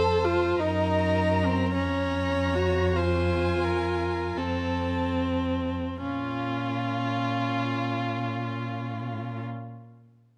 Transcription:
Already playing: F2 A4 C5 A5
0.24 F4
0.60 F#2 D#4 A#4 A#5
1.46 C4
1.74 F2 C#4 C#5 A#5
2.55 F#4
2.96 F4 C5 G#5
3.64 A#4
4.37 F2 C4 A4 A5
6.02 A#2 C#4 F4

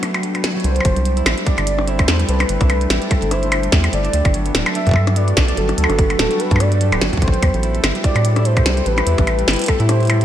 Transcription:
Already playing: F#3 A3 B3 D4 F#4 A4
0.03 A3, closed hi-hat, percussion blips
0.14 G3, closed hi-hat, percussion blips
0.23 A3, closed hi-hat
0.35 B3, closed hi-hat, percussion blips
0.44 F#3, snare, closed hi-hat
0.55 F#3
0.60 closed hi-hat
0.64 C2 C5, closed hi-hat
0.76 G3, closed hi-hat
0.80 percussion blips
0.85 G1 C4 D4, kick, closed hi-hat
0.96 C2 A4, closed hi-hat
1.05 C4, closed hi-hat
1.17 E4, closed hi-hat
1.26 A1 A3, snare, closed hi-hat, percussion blips
1.38 closed hi-hat
1.46 G3 D5, kick, closed hi-hat
1.58 G1 D4, closed hi-hat, percussion blips
1.67 closed hi-hat
1.79 C4, percussion blips
1.87 E4 C5, closed hi-hat
1.99 A3, kick, closed hi-hat, percussion blips
2.08 E2, snare, closed hi-hat
2.20 G3, closed hi-hat
2.29 C2 D4 B4, closed hi-hat
2.40 closed hi-hat, percussion blips
2.49 G1 C4, closed hi-hat
2.61 C2 E4, kick, closed hi-hat, percussion blips
2.70 A3, closed hi-hat, percussion blips
2.81 closed hi-hat
2.90 A1 G3, snare, closed hi-hat
3.02 D4, closed hi-hat
3.11 A4, kick, closed hi-hat, percussion blips
3.22 G1 C4, closed hi-hat
3.31 E4 C5, closed hi-hat, percussion blips
3.43 A3, closed hi-hat
3.52 closed hi-hat, percussion blips
3.63 G3, closed hi-hat
3.72 E2 D4, kick, snare, closed hi-hat
3.84 closed hi-hat, percussion blips
3.93 G1 A3 D5, closed hi-hat
4.05 D4, closed hi-hat
4.13 D2 G3, closed hi-hat
4.25 G1 B3, kick, closed hi-hat, percussion blips
4.34 F#3, closed hi-hat
4.46 B3, closed hi-hat
4.55 D1 F#4, snare, closed hi-hat
4.66 A3, closed hi-hat, percussion blips
4.75 D4 E5, closed hi-hat
4.87 G2 G3, kick, closed hi-hat
4.89 kick
4.91 kick
4.94 kick, percussion blips
5.07 F#3, closed hi-hat, percussion blips
5.16 B3 D5, closed hi-hat
5.28 closed hi-hat
5.37 B1 A3, kick, snare, closed hi-hat, percussion blips
5.48 D4, closed hi-hat
5.57 G1 G3 A4, closed hi-hat
5.69 closed hi-hat, percussion blips
5.78 D2 F#3, closed hi-hat
5.84 percussion blips
5.90 G1 B3, closed hi-hat, percussion blips
5.99 kick, closed hi-hat
6.10 A3, closed hi-hat, percussion blips
6.19 D1 D4, snare, closed hi-hat
6.31 G3, closed hi-hat
6.40 B4, closed hi-hat
6.51 G2 F#3, kick, closed hi-hat
6.56 percussion blips
6.60 A3 D5, closed hi-hat, percussion blips
6.72 G3, closed hi-hat
6.81 A3, closed hi-hat
6.92 D1 B3, closed hi-hat, percussion blips
7.01 G1 F#3, snare
7.13 D2 F#3, kick, closed hi-hat
7.17 kick
7.22 A1 G3 C5, kick, closed hi-hat
7.28 kick
7.33 C4, closed hi-hat
7.42 E2, kick, closed hi-hat, percussion blips
7.48 E4
7.54 A1 B3, closed hi-hat
7.60 E4 G4, closed hi-hat
7.74 A3, closed hi-hat
7.84 G1, snare, closed hi-hat, percussion blips
7.95 G3, closed hi-hat
8.04 C4 D5, kick, closed hi-hat
8.16 A2, closed hi-hat, percussion blips
8.25 B3, closed hi-hat
8.36 E4 D5, closed hi-hat, percussion blips
8.45 A3 C5, closed hi-hat
8.57 kick, closed hi-hat, percussion blips
8.66 C2 G3, snare, closed hi-hat
8.77 C4, closed hi-hat
8.86 A1 B4, closed hi-hat
8.98 B3, closed hi-hat, percussion blips
9.07 E2 E4, closed hi-hat
9.18 A1 A3, kick, closed hi-hat, percussion blips
9.27 closed hi-hat, percussion blips
9.39 G3, closed hi-hat
9.48 G1 C4, snare, closed hi-hat
9.51 closed hi-hat
9.53 closed hi-hat
9.56 closed hi-hat
9.59 closed hi-hat
9.62 closed hi-hat
9.64 closed hi-hat
9.66 closed hi-hat
9.68 B3 A4, kick, closed hi-hat, percussion blips
9.80 A2 E4, closed hi-hat
9.89 A3 C5, closed hi-hat, percussion blips
10.00 closed hi-hat
10.03 closed hi-hat
10.05 closed hi-hat
10.07 G3, closed hi-hat
10.10 closed hi-hat, percussion blips
10.21 C4, closed hi-hat

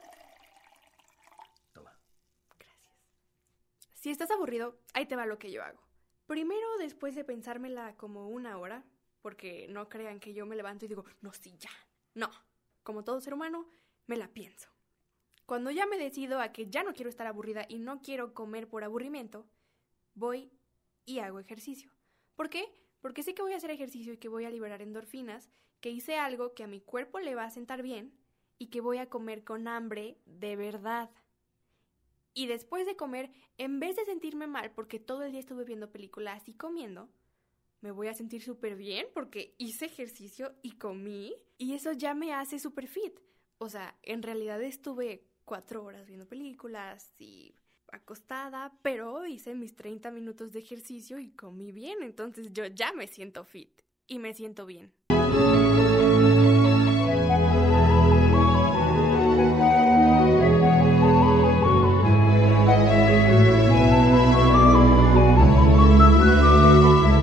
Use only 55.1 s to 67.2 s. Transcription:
Already playing: E1 E2 B3
55.11 G#4 E5 G#5 B5
55.33 A1 A2 C#4 G#4 C#5 A5 E6
55.55 E5 C#6
55.77 A4 C#5 A5 E6
55.99 E5 C#6
56.21 C#5 A5 E6
56.42 E5 C#6
56.64 C#5 A5 E6
56.86 E5 C#6
57.07 E1 E2 G#4 B4 E5 G#5
57.28 F#5
57.49 E5 G#5
57.70 A5
57.90 B5
58.11 G#5
58.32 E4 C#5 G#5 C#6
58.54 B5
58.74 D#2 F#4 B4 A5
58.95 G#4
59.16 F#4 A4 F#5
59.37 B4 G#5
59.57 D#4 F#5
59.99 D#4 B4 D#5
60.21 F#4
60.40 E1 E2 G#4 C#5 E5
60.61 F#5
60.81 G#4 B4 G#5
61.02 A5
61.22 G#4 B4 B5
61.43 G#5
61.62 F#1 F#2 F#4 A4 C#6
61.83 B5
62.03 G#1 G#2 E4 G#4 B4 G#5
62.26 B4
62.47 B4 C#5
62.67 D#5 F#5
62.88 E4 C#5 E5
63.09 G#4
63.29 A1 A2 F#4 E5
63.51 E4
63.70 B1 B2 E4 B4 G#5
63.91 A5
64.12 E5 B5
64.33 C#6
64.54 G#4 D5 D6
64.74 B5
64.95 D4
65.16 F#4 G#5
65.36 C#2 E4 A4 C#5 A5
65.57 B5
65.78 E4 E5 C#6
65.99 E6
66.20 D2 F#4 B4 F#6
66.41 D6
66.62 F#4 B4
66.83 A4 B5
67.03 C#2 E4 A4 E5

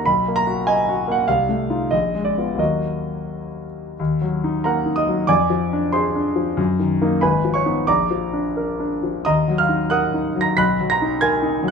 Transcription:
0.06 B1 B5
0.28 A#3
0.36 A#5
0.47 F#4
0.67 D#5 G#5
0.89 F#4
1.08 A#3 F#5
1.28 C2 F5
1.49 A3
1.70 D#4 F4
1.91 A#1 D#5
2.15 G#3
2.25 D5
2.37 B3 F4
2.55 D#2 F#3 A#3
2.59 F#4 D#5
3.99 D#2
4.21 F#3
4.44 D#4
4.64 A#3 A#4 F#5 A#5
4.86 D#4
4.96 D#5 D#6
5.07 F#3
5.27 F2 D5 G#5 D6
5.50 F3
5.73 D4
5.92 G#4 C5 C6
6.15 D4
6.36 F3
6.57 F#2
6.79 D#3
7.02 A#3 D#4
7.21 G#1 B4 G#5 B5
7.45 F3
7.54 C#5 C#6
7.66 B3 D#4
7.87 A#1 D5 A#5 D6
8.11 F3
8.33 D4
8.57 A#4
8.79 D4
9.03 F3
9.25 D#2 D#5 A#5 D#6
9.48 F#3
9.58 F5 F6
9.69 D#4
9.90 A#4 F#5 D#6 F#6
10.14 D#4
10.36 F#3
10.41 A#5 A#6
10.57 B1 B5 F#6 B6
10.80 F#3
10.90 A#5 A#6
11.02 D#4
11.21 A#4 G#5 G#6
11.43 D#4
11.63 F#3

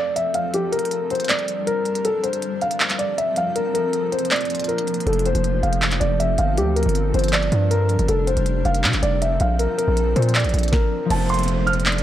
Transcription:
Already playing: F3 C4 A4 D5
0.16 E5, closed hi-hat
0.34 F5, closed hi-hat
0.54 G3 D4 G4 A#4, closed hi-hat
0.72 A#4, closed hi-hat
0.79 closed hi-hat
0.85 closed hi-hat
0.91 closed hi-hat
1.10 C5, closed hi-hat
1.15 closed hi-hat
1.20 closed hi-hat
1.25 closed hi-hat
1.29 D5, clap, closed hi-hat
1.39 closed hi-hat
1.48 closed hi-hat
1.67 A#4, closed hi-hat
1.85 closed hi-hat, open hi-hat
1.95 closed hi-hat
2.05 F3 C4 A4, closed hi-hat
2.23 C5, closed hi-hat
2.33 closed hi-hat
2.42 closed hi-hat
2.61 F5, closed hi-hat
2.71 closed hi-hat
2.80 clap, closed hi-hat
2.90 clap, closed hi-hat
2.99 D5, closed hi-hat
3.18 E5, closed hi-hat
3.36 F5, closed hi-hat
3.55 F3 A#3 D4 A#4, closed hi-hat
3.74 A#4, closed hi-hat
3.93 closed hi-hat
4.12 C5, closed hi-hat
4.19 closed hi-hat
4.25 closed hi-hat
4.31 D5, clap, closed hi-hat
4.36 closed hi-hat
4.41 closed hi-hat
4.45 closed hi-hat
4.50 closed hi-hat
4.55 closed hi-hat
4.60 closed hi-hat
4.64 A#4, closed hi-hat
4.69 closed hi-hat
4.78 closed hi-hat
4.87 closed hi-hat, open hi-hat
4.94 closed hi-hat
5.00 closed hi-hat
5.07 F1 C4 A4, closed hi-hat
5.13 closed hi-hat
5.19 closed hi-hat
5.25 C5, closed hi-hat
5.35 F1, closed hi-hat
5.44 closed hi-hat
5.63 F1 F5, closed hi-hat
5.73 closed hi-hat
5.82 clap, closed hi-hat
5.92 clap, closed hi-hat
6.00 F1 D5, closed hi-hat
6.20 E5, closed hi-hat
6.38 G1 F5, closed hi-hat
6.57 D2 G3 D4 G4 A#4, closed hi-hat
6.76 A#4, closed hi-hat
6.83 G1, closed hi-hat
6.89 closed hi-hat
6.95 closed hi-hat
7.14 G1 C5, closed hi-hat
7.19 closed hi-hat
7.24 closed hi-hat
7.28 closed hi-hat
7.33 D5, clap, closed hi-hat
7.42 closed hi-hat
7.52 G2, closed hi-hat
7.71 A#4, closed hi-hat
7.89 closed hi-hat, open hi-hat
7.99 G1, closed hi-hat
8.08 F1 F3 C4 A4, closed hi-hat
8.27 C5, closed hi-hat
8.37 F1, closed hi-hat
8.46 closed hi-hat
8.65 F1 F5, closed hi-hat
8.74 closed hi-hat
8.84 C3, clap, closed hi-hat
8.93 F1, clap, closed hi-hat
9.03 F1 D5, closed hi-hat
9.22 E5, closed hi-hat
9.40 A#1 F5, closed hi-hat
9.59 A#4, closed hi-hat
9.78 A#4, closed hi-hat
9.88 A#1
9.97 closed hi-hat
10.16 A#2 C5, closed hi-hat
10.22 closed hi-hat
10.29 closed hi-hat
10.35 D5, clap, closed hi-hat
10.40 closed hi-hat
10.44 A1, closed hi-hat
10.49 closed hi-hat
10.54 A#1, closed hi-hat
10.59 closed hi-hat
10.63 closed hi-hat
10.68 A#4, closed hi-hat
10.73 kick, snare
11.05 F3 A3
11.10 F1 C4 F4 C5 A5, closed hi-hat, crash, downlifter
11.15 A4
11.29 C6, closed hi-hat
11.34 closed hi-hat
11.39 closed hi-hat
11.43 closed hi-hat
11.48 closed hi-hat
11.67 F6, closed hi-hat
11.73 closed hi-hat
11.80 closed hi-hat
11.86 D5, clap, closed hi-hat
11.92 closed hi-hat
11.98 closed hi-hat

